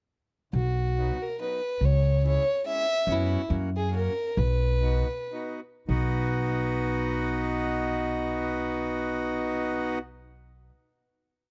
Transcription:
0.53 B1 F#4
0.97 F#3 B3 D#4
1.22 A#4
1.39 F#3 B3 D#4 B4
1.81 C#2
1.85 C#5
2.22 G#3 C#4 E4
2.27 C#5
2.64 G#3 C#4 E4 E5
3.07 F#2 B3 C#4 F#4
3.12 E4
3.48 F#2 A#3 C#4 F#4
3.77 G#4
3.89 A#3 C#4 F#4
3.96 A#4
4.37 B1 B4
4.82 B3 D#4 F#4
5.32 B3 D#4 F#4
5.88 B1 B3 D#4 F#4

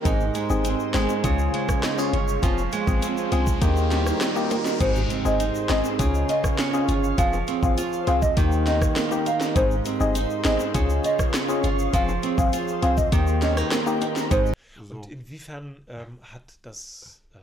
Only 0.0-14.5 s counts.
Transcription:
Already playing: D#3 G3 A#3
0.05 G#1 G#2 C4 D#4 G#4 C5 D#5 C6, kick, closed hi-hat, riser, shaker
0.20 shaker
0.35 G#3, closed hi-hat, shaker
0.50 G1 C4 D#4 G#4, shaker
0.65 C4, closed hi-hat, shaker
0.80 shaker
0.94 G#1 G#3 C4 D#4 G#4, snare, closed hi-hat, shaker
1.09 shaker
1.24 C#2 C#3 C#4 F4 G#4 C#5 F5 C#6, kick, closed hi-hat, shaker
1.39 shaker
1.54 G#3, closed hi-hat
1.69 kick, cross-stick, shaker
1.83 D#4, snare, closed hi-hat, shaker
1.98 C#4 F4 G#4, shaker
2.13 G1 C#4, closed hi-hat
2.28 shaker
2.43 F1 F3 C4 F4 G#4 C5 F5 C6, kick, closed hi-hat, shaker
2.58 shaker
2.72 G#3, closed hi-hat, shaker
2.87 G#1 C4 F4 G#4, kick, shaker
3.02 C4, closed hi-hat, shaker
3.17 shaker
3.32 C2 G#3 C4 F4 G#4, closed hi-hat, shaker
3.47 kick, shaker
3.61 D#2 D#3 A#3 D#4 G4 A#4 D#5 A#5, kick, closed hi-hat, shaker
3.76 shaker
3.91 G3, snare, closed hi-hat, shaker
4.06 cross-stick, shaker
4.21 D#4, snare, closed hi-hat, shaker
4.36 A#3 D#4 G4, shaker
4.51 A#3, closed hi-hat, high timbale, shaker
4.66 snare, shaker
4.80 G#1 G#2 C4 D#4 G#4 C5 D#5 C6, kick, closed hi-hat, crash, impact, shaker
4.96 shaker
5.10 C4, closed hi-hat, shaker
5.25 G1 C4 D#4 G#4 D#5, shaker
5.40 D#4, closed hi-hat, shaker
5.55 shaker
5.69 G#1 C4 D#4 G#4 D#5, snare, closed hi-hat, shaker
5.85 shaker
5.99 C#2 C#3 C#4 F4 G#4 C#5 F5 C#6, kick, closed hi-hat, shaker
6.14 shaker
6.29 F4 D#5, closed hi-hat, shaker
6.44 kick, cross-stick, shaker
6.59 C#4, snare, closed hi-hat, shaker
6.73 C#4 F4 G#4, shaker
6.88 G1 F4, closed hi-hat, shaker
7.04 shaker
7.18 F1 F3 C4 F4 G#4 C5 F5 C6, kick, closed hi-hat, shaker
7.33 high timbale, shaker
7.48 C4, closed hi-hat, shaker
7.62 G#1 C4 F4 G#4 F5, kick, shaker
7.78 F4, closed hi-hat, shaker
7.93 shaker
8.07 C2 C4 F4 G#4 F5, closed hi-hat, shaker
8.22 D#5, kick, shaker
8.37 D#2 D#3 A#3 D#4 G4 A#4 D#5 A#5, kick, closed hi-hat, shaker
8.52 shaker
8.67 D#4 D#5, snare, closed hi-hat, shaker
8.82 kick, cross-stick, shaker
8.96 A#3, snare, closed hi-hat, shaker
9.11 A#3 D#4 G4, shaker
9.26 D#4 F5, closed hi-hat, shaker
9.41 snare, shaker
9.55 G#1 G#2 C4 D#4 G#4 C5 C6, kick, closed hi-hat, shaker
9.71 shaker
9.85 C4, closed hi-hat, shaker
10.00 G1 C4 D#4 G#4 D#5, shaker
10.15 D#4, closed hi-hat, shaker
10.30 shaker
10.45 G#1 C4 D#4 G#4 D#5, snare, closed hi-hat, shaker
10.60 shaker
10.74 C#2 C#3 C#4 F4 G#4 C#5 F5 C#6, kick, closed hi-hat, shaker
10.89 shaker
11.04 F4 D#5, closed hi-hat, shaker
11.19 kick, cross-stick, shaker
11.34 C#4, snare, closed hi-hat, shaker
11.49 C#4 F4 G#4, shaker
11.64 G1 F4, closed hi-hat, shaker
11.79 shaker
11.93 F1 F3 C4 F4 G#4 C5 F5 C6, kick, closed hi-hat, shaker
12.09 high timbale, shaker
12.23 C4, closed hi-hat, shaker
12.38 G#1 C4 F4 G#4 F5, kick, shaker
12.53 F4, closed hi-hat, shaker
12.68 shaker
12.82 C2 C4 F4 G#4 F5, closed hi-hat, shaker
12.97 D#5, kick, shaker
13.12 D#2 D#3 A#3 D#4 G4 A#4 D#5 A#5, kick, closed hi-hat, shaker
13.27 shaker
13.42 C#4 D#5, snare, closed hi-hat, shaker
13.57 D#4, cross-stick, shaker
13.72 A#3, snare, closed hi-hat, high timbale, shaker
13.86 A#3 D#4 G4, shaker
14.01 D#4, closed hi-hat, high timbale, shaker
14.16 snare, shaker
14.31 G#1 G#2 C4 D#4 G#4 C5 C6, kick, closed hi-hat, shaker
14.46 shaker

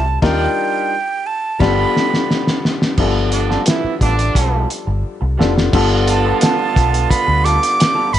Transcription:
Already playing: C2 G3 C4 E4 F4 A4 A5
0.06 muted clean electric guitar stroke
0.22 D#2 F3 G3 A#3 D4 D#4 F4 G4 A#4 G5, kick, snare, crash
1.27 A5
1.59 G1 F3 G3 B3 D4 F4 G4 A4 B5, kick, snare, crash
1.68 A4
1.97 snare
2.14 snare
2.31 snare
2.47 snare
2.65 snare
2.82 snare
2.97 G1 F3 G3 B3 D4 F4 A4, kick, crash
3.16 muted clean electric guitar stroke
3.32 D3 D4, muted clean electric guitar stroke, closed hi-hat
3.49 G3 B3 F4 A4, snare
3.66 E3 E4, muted clean electric guitar stroke, snare, closed hi-hat
3.84 muted fingered electric bass stroke
4.01 A1 D3 G3 B3 D4 F4 A4, kick, closed hi-hat
4.18 muted clean electric guitar stroke, closed hi-hat
4.34 B1 G3 B3 F4 A4, kick, closed hi-hat
4.70 muted clean electric guitar stroke, closed hi-hat
4.87 G1, muted clean electric guitar stroke
5.21 C2, muted clean electric guitar stroke
5.38 F1 G3 B3 D4 F4 A4, snare
5.56 muted clean electric guitar stroke, snare
5.73 G1 D3 G3 B3 D4 F4 A4, kick, crash
5.91 muted clean electric guitar stroke
6.08 A5, muted clean electric guitar stroke, closed hi-hat
6.24 G3 B3 F4 A4
6.41 G3 B3 F4 A4 A5, snare, closed hi-hat
6.59 muted clean electric guitar stroke
6.75 B1 G3 B3 F4 A4, kick, closed hi-hat
6.92 muted clean electric guitar stroke, closed hi-hat
7.10 B5, muted fingered electric bass stroke, kick, closed hi-hat
7.27 D2, muted clean electric guitar stroke
7.44 G3 B3 F4 A4 D6, closed hi-hat
7.62 muted clean electric guitar stroke, closed hi-hat
7.79 muted clean electric guitar stroke, snare, closed hi-hat
7.95 G3 B3 F4 A4
8.13 G1 B5, muted clean electric guitar stroke, closed hi-hat

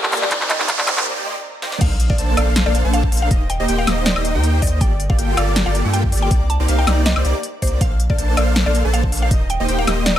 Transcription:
Already playing: G3 A#3 D4 F4 G4 A4 A#4 D5 G5 A5, riser
0.03 clap
0.12 A#3 F4 G4 A4 D5, clap, open hi-hat
0.17 closed hi-hat
0.22 D5, clap
0.29 C3 C4 D#4 A#4, kick, clap, closed hi-hat
0.33 D5
0.41 clap
0.50 D#5, clap, closed hi-hat
0.60 A#3 D#4 G4 C5 D5, clap
0.68 A#3 D#4 G4 F5, kick, clap, closed hi-hat
0.79 D5, clap
0.87 A#3 D#4 G4 C5 D5, clap, closed hi-hat, high woodblock
0.97 clap
1.16 A#3 D#4 G4 C5 D5
1.25 A#3 D#4 G4 C5 D5
1.62 A#3 D#4 G4 C5 D5, snare
1.72 snare
1.81 A#1 A#3 D4 A4 F5, kick, closed hi-hat, crash, sub drop
2.00 closed hi-hat
2.10 A#1 A#3 D4 A4 C5 D5 F5, kick
2.18 A#1 A#3 D4 A4 C5 A5, closed hi-hat
2.37 A#1 A#3 D4 A4 C5 D5 F5, closed hi-hat, high woodblock
2.56 snare, closed hi-hat
2.66 A#1 A#3 D4 A4 C5 D5 F5
2.75 closed hi-hat
2.85 A#1 A#3 D4 A4 C5 A5
2.93 F5, closed hi-hat
3.03 kick
3.12 A#1 A#3 D4 A4 C5 F5, open hi-hat
3.17 closed hi-hat
3.22 F5
3.31 D#1 A#3 D#4 G4 C5 D#5, kick, closed hi-hat
3.50 G5, closed hi-hat
3.60 D#1 A#3 D#4 G4 C5 D#5
3.68 D#1 A#3 D#4 G4 C5 G5, closed hi-hat
3.78 F5
3.87 D#1 A#3 D#4 G4 C5 D#5, snare, closed hi-hat, high woodblock
4.06 D5, snare, closed hi-hat
4.16 D#1 A#3 D#4 G4 C5 D#5, high woodblock
4.25 closed hi-hat
4.35 D#2 A#3 D#4 G4 C5 G5
4.44 closed hi-hat
4.62 D#2 D5 D#5, kick, open hi-hat
4.67 closed hi-hat
4.81 G1 A#3 F4 G4 A4 D5 G5, kick, closed hi-hat
5.00 closed hi-hat
5.10 G1 A#3 F4 G4 A4 D5 F5, kick
5.18 G1 A#3 F4 G4 A4 G5, closed hi-hat
5.37 G1 A#3 F4 G4 A4 D5 F5, closed hi-hat, high woodblock
5.56 snare, closed hi-hat
5.66 G1 A#3 F4 G4 A4 D5 F5
5.75 closed hi-hat
5.85 G2 A#3 F4 G4 A4 G5
5.93 G5, closed hi-hat
6.04 kick
6.12 G1 A#3 F4 G4 A4 D5, open hi-hat
6.17 closed hi-hat
6.22 G5
6.31 C2 A#3 D#4 G4 C5 D5, kick, closed hi-hat
6.50 A5, closed hi-hat
6.60 C2 A#3 D#4 G4 C5 D5
6.68 C2 A#3 D#4 G4 C5 F5, closed hi-hat
6.79 G5
6.87 C2 A#3 D#4 G4 C5 D5, snare, closed hi-hat, high woodblock
7.06 D#5, snare, closed hi-hat
7.16 C2 A#3 D#4 G4 C5 D5, high woodblock
7.25 C2 A#3 D#4 G4 C5 D5, closed hi-hat
7.43 closed hi-hat
7.62 C2 A#3 D#4 G4 C5 D5, kick, open hi-hat
7.67 closed hi-hat
7.81 A#1 A#3 D4 A4 C5 F5, kick, closed hi-hat
8.00 closed hi-hat
8.10 A#1 A#3 D4 A4 C5 D5 F5, kick
8.18 A#1 A#3 D4 A4 C5 A5, closed hi-hat
8.37 A#1 A#3 D4 A4 C5 D5 F5, closed hi-hat, high woodblock
8.56 snare, closed hi-hat
8.66 A#1 A#3 D4 A4 C5 D5 F5
8.75 closed hi-hat
8.85 A#1 A#3 D4 A4 C5 A5
8.94 F5, closed hi-hat
9.04 kick
9.12 A#1 A#3 D4 A4 C5 F5, open hi-hat
9.17 closed hi-hat
9.22 F5
9.31 D#1 A#3 D#4 G4 D#5, kick, closed hi-hat
9.50 G5, closed hi-hat
9.60 D#1 A#3 D#4 G4 C5 D#5
9.68 D#1 A#3 D#4 G4 C5 G5, closed hi-hat
9.79 F5
9.87 D#1 A#3 D#4 G4 C5 D#5, snare, closed hi-hat, high woodblock
10.06 D5, snare, closed hi-hat

